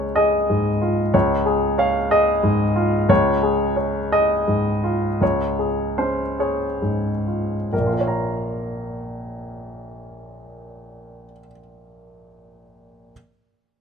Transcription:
0.00 1.10 C#2 soft
0.00 0.17 G#4 soft
0.00 1.14 C#5 medium
0.16 0.69 G#4 soft
0.16 1.09 D#5 medium
0.50 1.01 G#2 soft
0.82 1.33 F4 soft
1.14 3.05 C#2 medium
1.14 1.75 C#5 medium
1.46 1.98 G#4 soft
1.78 2.30 C#5 soft
1.78 2.09 F5 medium
2.11 2.63 G#4 soft
2.11 3.06 D#5 medium
2.43 2.96 G#2 soft
2.76 3.29 F4 soft
3.09 5.17 C#2 soft
3.09 3.75 C#5 medium
3.43 3.98 G#4 soft
3.76 4.33 C#5 soft
4.12 4.70 G#4 soft
4.12 5.17 D#5 medium
4.48 5.06 G#2 soft
4.84 5.43 F4 soft
5.21 7.68 C#2 soft
5.21 5.95 C#5 soft
5.59 6.22 G#4 soft
5.98 6.64 C#4 soft
5.98 6.36 C5 soft
6.39 7.08 G#4 soft
6.39 6.79 C#5 soft
6.82 7.54 G#2 soft
7.27 7.72 F4 soft
7.73 11.24 A#1 soft
7.73 7.92 A#4 soft
7.80 11.31 A#2 soft
7.87 11.39 F4 soft
7.94 11.46 A#4 soft
8.00 11.52 C#5 soft
8.07 11.59 A#5 soft

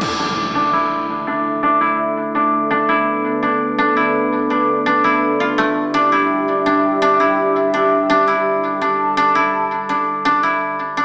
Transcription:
0.00 0.19 D4 loud
0.00 11.05 D4 medium
0.00 0.73 E4 medium
0.00 5.72 A4 medium
0.00 2.88 E5 medium
0.00 crash medium
0.00 impact medium
0.19 0.55 D4 medium
0.55 1.27 D4 medium
0.73 1.80 E4 medium
1.27 1.62 D4 medium
1.63 2.34 D4 medium
1.81 2.88 E4 medium
2.35 2.70 D4 medium
2.71 3.42 D4 medium
2.89 3.96 E4 medium
2.89 5.75 B4 medium
3.43 3.78 D4 medium
3.78 4.50 D4 medium
3.97 5.04 E4 medium
4.50 4.86 D4 medium
4.86 5.94 D4 medium
5.04 5.46 E4 medium
5.40 6.18 F4 medium
5.58 8.47 A3 medium
5.76 11.05 G4 medium
5.76 8.63 E5 medium
5.94 6.66 D4 medium
6.12 7.19 E4 medium
6.66 7.01 D4 medium
7.02 7.73 D4 medium
7.20 8.27 E4 medium
7.74 8.09 D4 medium
8.10 8.81 D4 loud
8.28 9.35 E4 medium
8.64 11.05 A5 medium
8.81 9.17 D4 medium
9.17 9.89 D4 loud
9.35 10.43 E4 medium
9.89 10.25 D4 medium
10.25 10.97 D4 medium
10.43 11.05 E4 medium
10.97 11.05 D4 medium

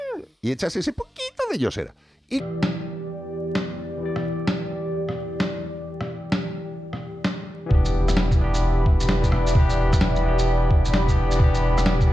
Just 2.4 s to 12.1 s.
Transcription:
2.40 7.67 E2 medium
2.40 3.96 E3 medium
2.40 7.67 E3 medium
2.40 3.99 E4 medium
2.40 4.00 G4 medium
2.40 7.67 G4 medium
2.40 4.01 D5 medium
2.40 7.67 D5 medium
2.63 snare loud
3.55 snare medium
3.98 7.65 E3 medium
3.98 7.68 E4 medium
4.03 7.69 G4 medium
4.03 7.71 D5 medium
4.16 cross-stick soft
4.47 snare medium
5.09 cross-stick soft
5.40 snare medium
6.01 cross-stick soft
6.32 snare loud
6.93 cross-stick soft
7.24 snare medium
7.66 8.35 E3 loud
7.66 8.37 B3 medium
7.71 12.13 E1 medium
7.71 8.38 D4 medium
7.71 12.13 G4 medium
7.71 8.40 G4 loud
7.71 12.13 D5 medium
7.71 11.36 E5 medium
7.71 12.13 B5 medium
7.71 kick loud
7.85 shaker soft
8.08 cross-stick medium
8.08 shaker medium
8.17 snare loud
8.31 kick loud
8.31 shaker soft
8.36 9.19 E3 medium
8.36 9.20 B3 medium
8.41 9.21 D4 medium
8.41 9.23 G4 loud
8.54 shaker medium
8.86 kick loud
9.00 shaker medium
9.09 snare loud
9.22 9.50 E3 medium
9.22 9.53 B3 medium
9.22 9.54 D4 medium
9.22 kick medium
9.22 shaker soft
9.26 9.54 G4 medium
9.32 cross-stick medium
9.47 shaker medium
9.51 10.19 E3 loud
9.51 10.22 B3 medium
9.55 10.23 D4 medium
9.55 10.24 G4 loud
9.55 kick loud
9.70 shaker soft
9.93 kick loud
9.93 cross-stick medium
9.93 shaker medium
10.01 snare loud
10.16 shaker soft
10.20 11.03 E3 medium
10.20 11.05 B3 medium
10.26 11.06 D4 medium
10.26 11.07 G4 medium
10.39 shaker medium
10.71 kick loud
10.85 shaker medium
10.94 snare loud
11.06 11.34 E3 medium
11.06 11.37 B3 medium
11.06 11.38 D4 medium
11.06 11.39 G4 medium
11.06 kick medium
11.06 shaker soft
11.31 shaker medium
11.36 12.04 E3 medium
11.36 12.06 B3 medium
11.40 12.08 D4 medium
11.40 12.09 G4 loud
11.40 12.13 F#5 medium
11.40 kick loud
11.55 shaker soft
11.78 cross-stick medium
11.78 shaker medium
11.86 snare loud
12.01 kick loud
12.01 shaker soft
12.05 12.13 E3 medium
12.05 12.13 B3 medium

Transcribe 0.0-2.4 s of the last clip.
y echas ese poquito de Yosera. Y